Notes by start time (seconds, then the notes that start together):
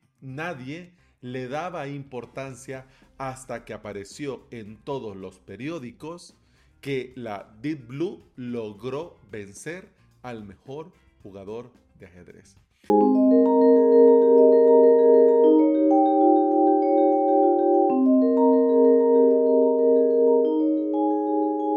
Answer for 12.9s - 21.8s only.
Already playing: D#4 G4 G#4 C5 G#5
13.01 C4
13.15 D#5
13.31 A#4
13.46 A#5
13.61 A#4
13.76 G#4
13.92 A#4
14.08 A#5
14.22 G4
14.38 D#5
14.52 A#4
14.68 A#5
14.83 A#4
14.99 G#4
15.14 A#4
15.28 A#5
15.44 D#4
15.59 C#5
15.75 G4
15.91 G5
16.06 G4
16.21 F4
16.36 G4
16.52 G5
16.67 G4
16.82 C#5
16.98 G4
17.12 G5
17.28 G4
17.43 F4
17.59 G4
17.74 G5
17.90 C4
18.06 D#5
18.22 A#4
18.37 A#5
18.53 A#4
18.69 G#4
18.85 A#4
19.00 A#5
19.15 G4
19.31 D#5
19.46 A#4
19.62 A#5
19.79 A#4
19.96 G#4
20.10 A#4
20.27 A#5
20.45 D#4
20.60 C#5
20.77 G#4
20.94 G#5
21.10 G#4
21.27 G4
21.43 G#4
21.59 G#5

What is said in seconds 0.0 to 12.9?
Nadie le daba importancia hasta que apareció en todos los periódicos que la Deep Blue logró vencer al mejor jugador de ajedrez.